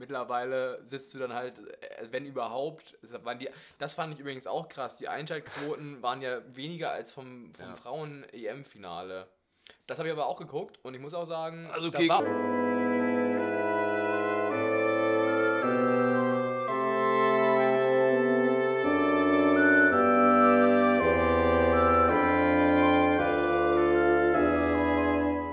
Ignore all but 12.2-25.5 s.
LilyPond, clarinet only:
\new Staff \with { instrumentName = "Clarinet" } { \time 6/8 \key a \minor \tempo 4. = 55 b'4. e''4. | d''4. c''4. | e''2~ e''8 r8 | d''2.~ |
d''4. g''4. | f''4. e''4 r8 | }